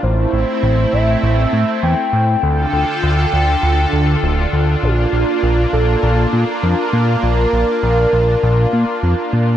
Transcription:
<<
  \new Staff \with { instrumentName = "Soft synth lead" } { \time 4/4 \key bes \lydian \tempo 4 = 100 c''4. e''4. g''4~ | g''1 | f'4. a'4. bes'4~ | bes'1 | }
  \new Staff \with { instrumentName = "Analog synth pad" } { \time 4/4 \key bes \lydian << { <a e'>1 | <d d' a'>1 | bes1~ | bes1 | } \\ { c'1 | f'1~ | f'1~ | f'1 | } >> }
  \new Staff \with { instrumentName = "Analog synth bass" } { \clef bass \time 4/4 \key bes \lydian a,,8 a,,8 a,,8 a,,8 a,,8 a,8 e,8 a,8 | d,8 d,8 d,8 d,8 d,8 d,8 d,,8 d,8 | bes,,8 bes,,8 bes,,8 bes,,8 bes,,8 bes,8 f,8 bes,8 | bes,,8 bes,,8 bes,,8 bes,,8 bes,,8 bes,8 f,8 bes,8 | }
>>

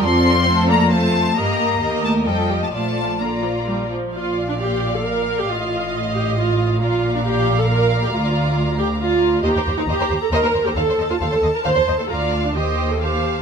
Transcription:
<<
  \new Staff \with { instrumentName = "Violin section" } { \time 3/4 \key bes \major \tempo 4 = 135 c'''4. bes''8 a''4 | bes''4. a''8 g''8. a''16 | a''4 bes''4. r8 | f''2.~ |
f''2. | bes''2.~ | bes''2. | bes''2. |
a''2. | bes''8 a''8 g''4 a''4 | }
  \new Staff \with { instrumentName = "Violin section" } { \time 3/4 \key bes \major << { d''4 c''8 d''8 c''4 | ees''4 ees''4 ees''4 | d''4 d''4. r8 | f''2.~ |
f''2. | f''2.~ | f''2. | ees''16 bes'16 c''16 bes'16 ees''16 bes'16 c''16 r16 ees''16 bes'16 c''16 bes'16 |
f''16 c''16 ees''16 c''16 f''16 c''16 ees''16 r16 f''16 c''16 ees''16 c''16 | f''4 ees''4 f''4 | } \\ { a'8 a'8 a'4 f'4 | bes'4 bes'4 a'8 g'8 | f'4 f'4. r8 | d''2. |
ees''2. | d''2.~ | d''2. | c''16 c''16 c''16 c''16 c''16 c''16 c''16 r16 c''16 c''16 c''16 c''16 |
c''16 c''16 c''16 c''16 c''16 c''16 c''16 r16 c''16 c''16 c''16 c''16 | d''4 c''4 c''4 | } >> }
  \new Staff \with { instrumentName = "Viola section" } { \time 3/4 \key bes \major << { f'2 c'4 | g'4 g'4 f'4 | f'4 d8 f8 g8 f8 | f'8. d'16 g'8. a'16 bes'8. g'16 |
f'4. g'8 f'4 | f'8. d'16 g'8. a'16 bes'8. g'16 | f'4. g'8 f'4 | g'8. ees'16 g'8. a'16 bes'8. g'16 |
a'8. f'16 a'8. bes'16 c''8. a'16 | f'8. d'16 g'8. a'16 g'4 | } \\ { f4 a4 a4 | bes4 bes4 f4 | f4 r2 | r2. |
r2. | r2. | r2. | r2. |
r2. | r2. | } >> }
  \new Staff \with { instrumentName = "Cello section" } { \clef bass \time 3/4 \key bes \major c'4. bes8 a4 | bes4. a8 g8. a16 | a4 bes4. r8 | bes,2. |
a,2. | bes,2. | d,2. | ees,16 ees,16 ees,16 ees,16 ees,16 ees,16 ees,16 r16 ees,16 ees,16 ees,16 ees,16 |
ees,16 ees,16 ees,16 ees,16 ees,16 ees,16 ees,16 r16 ees,16 ees,16 ees,16 ees,16 | d,4 ees,2 | }
  \new Staff \with { instrumentName = "Double bass section" } { \clef bass \time 3/4 \key bes \major f,2. | g,4 ees,4 f,4 | bes,,2~ bes,,8 r8 | bes,,2. |
a,,2. | bes,,2. | d,2. | ees,16 r16 ees,16 r16 ees,16 r16 ees,16 r16 ees,16 r16 ees,16 r16 |
ees,16 r16 ees,16 r16 ees,16 r16 ees,16 r16 ees,16 r16 ees,16 r16 | d,4 ees,2 | }
>>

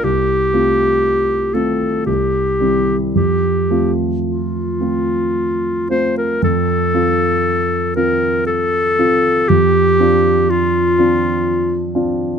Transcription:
<<
  \new Staff \with { instrumentName = "Clarinet" } { \time 3/4 \key f \major \tempo 4 = 59 g'4. a'8 g'4 | g'8. r16 f'4. c''16 bes'16 | a'4. bes'8 a'4 | g'4 f'4. r8 | }
  \new Staff \with { instrumentName = "Grand piano" } { \time 3/4 \key f \major c,8 <a c' f'>4 <a c' f'>8 c,8 <g c' e'>8 | f,8 <a c' f'>4 <a c' f'>4 <a c' f'>8 | f,8 <c' f'>4 <c' f'>4 <c' f'>8 | f,8 <c' d' f'>4 <c' d' f'>4 <c' d' f'>8 | }
>>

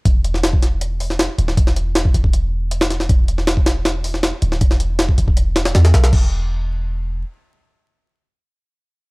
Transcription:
<<
  \new Staff \with { instrumentName = "808-style bass" } { \clef bass \time 4/4 \key d \mixolydian \tempo 4 = 158 e,,2. r8 d,,8 | e,,4. e,,2~ e,,8 | e,,2. r8 d,,8 | e,,4. e,,4. e,8 b,,8 |
e,,2. r4 | r1 | }
  \new DrumStaff \with { instrumentName = "Drums" } \drummode { \time 4/4 <hh bd>8 hh16 sn16 <hh sn>16 bd16 <hh sn>8 hh8 hho16 sn16 <hh sn>8 hh16 sn16 | <hh bd>16 sn16 hh8 <hh sn>16 bd16 hh16 bd16 hh4 hh16 sn16 <hh sn>16 sn16 | <hh bd>8 hh16 sn16 <hh sn>16 bd16 <hh sn>8 <hh sn>8 hho16 sn16 <hh sn>8 hh16 sn16 | <hh bd>16 sn16 hh8 <hh sn>16 bd16 hh16 bd16 hh8 <hh sn>16 <hh sn>16 <hh sn>16 <hh sn>16 <hh sn>16 <hh sn>16 |
<cymc bd>4 r4 r4 r4 | r4 r4 r4 r4 | }
>>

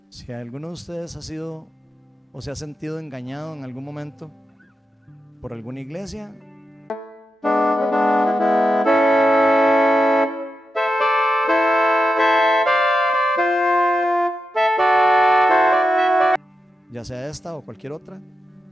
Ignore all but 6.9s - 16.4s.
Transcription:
\new Staff \with { instrumentName = "Bandoneon" } { \time 4/4 \key a \major \tempo 4 = 127 << { r4 d'8. cis'16 d'8. e'16 e'4 | a'2. r4 | \key a \minor e''8 d''4 c''4. e''4 | f''4 d''8 c''4. r4 |
e''8 d''4. c''8 d''8 e''8 d''16 fis''16 | } \\ { r4 <gis b>4 <gis b>4 <gis b>4 | <cis' e'>2. r4 | <a' c''>8 a'4 <e' a'>4. <a' c''>4 | <c'' d''>4. f'2 r8 |
a'8 <fis' a'>4. <e' fis'>2 | } >> }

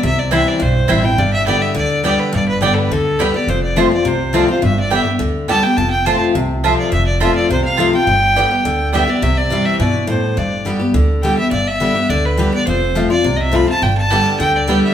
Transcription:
<<
  \new Staff \with { instrumentName = "Fiddle" } { \time 4/4 \key g \mixolydian \tempo 4 = 209 e''8 d''8 e''8 d''8 c''4 e''8 g''8 | d''8 e''8 d''8 e''8 d''4 d''8 b'8 | d''8 b'8 d''16. a'32 b'8 a'4 b'8 d''8 | c''8 d''8 c''8 d''8 c''4 d''8 c''8 |
e''8 d''8 e''8 r4. a''8 g''8 | a''8 g''8 a''8 r4. e''8 d''8 | e''8 d''8 e''8 d''8 c''8 f''4 g''8~ | g''2. e''8 d''8 |
e''8 d''4 e''8 d''4 c''4 | d''4 r2 g''8 e''8 | d''8 e''4. d''8 b'4 d''8 | c''4. d''8.~ d''32 ees''32 e''8 b''8 a''8 |
g''8 a''4. g''8 d''4 e''8 | }
  \new Staff \with { instrumentName = "Mandolin" } { \time 4/4 \key g \mixolydian r4 <c' e' c'' g''>8 r4. <c' e' c'' g''>8 r8 | r4 <b g' d'' g''>8 r4. <b g' d'' g''>8 r8 | r4 <b g' d'' g''>8 r4. <b g' d'' g''>8 r8 | r4 <c' f' c'' a''>8 r4. <c' f' c'' a''>8 r8 |
r4 <b g' d'' g''>8 r4. <b g' d'' g''>8 r8 | r4 <c' f' c'' a''>8 r4. <c' f' c'' a''>8 r8 | r4 <c' f' c'' a''>8 r4. <c' f' c'' a''>8 r8 | r4 <b g' d'' g''>8 r4. <b g' d'' g''>8 r8 |
r1 | r1 | r1 | r1 |
r4 <b g' d'' g''>8 r4. <b g' d'' g''>8 r8 | }
  \new Staff \with { instrumentName = "Steel-string acoustic guitar" } { \time 4/4 \key g \mixolydian << { r4 <e g c' e'>4 r4 <e g c' e'>8 <c' e'>8 | r4 <d g b g'>4 r4 <d g b g'>4 | r4 <d g b g'>4 r4 <d g b g'>8 <b g'>8 | r4 <f a c' f'>8 <c' f'>8 r4 <f a c' f'>8 <c' f'>8 |
r4 <d g b g'>8 <b g'>8 r4 <d g b g'>8 <b g'>8 | r4 <f a c' f'>4 r4 <f a c' f'>4 | r4 <f a c' f'>4 r4 <f a c' f'>8 <c' f'>8 | r4 <d g b g'>8 <b g'>8 r4 <d g b g'>8 <b g'>8 |
r4 <e g c' e'>4 r2 | r4 <d g b g'>8 <b g'>8 r4 <d g b g'>8 <b g'>8 | r4 <d g b g'>8 <b g'>8 r4 <d g b g'>8 <b g'>8 | r4 <f a c' f'>8 <c' f'>8 r4 <f a c' f'>8 <c' f'>8 |
r4 <d g b g'>4 r4 <d g b g'>4 | } \\ { c2 g,2 | g,2 d2 | g,2 d2 | f,2 c2 |
g,2 d2 | f,2 c2 | f,2 c2 | g,2 d2 |
c2 b,4 a,4 | g,2 d2 | g,2 d2 | f,2 c2 |
g,2 d2 | } >> }
  \new Staff \with { instrumentName = "Upright bass" } { \clef bass \time 4/4 \key g \mixolydian c,2 b,,4 a,,4 | g,,2 d,2 | g,,2 d,2 | f,,2 c,2 |
g,,2 d,2 | f,,2 c,2 | f,,2 c,2 | g,,2 d,2 |
c,2 g,2 | g,,2 d,2 | g,,2 d,2 | f,,2 c,2 |
g,,2 d,2 | }
>>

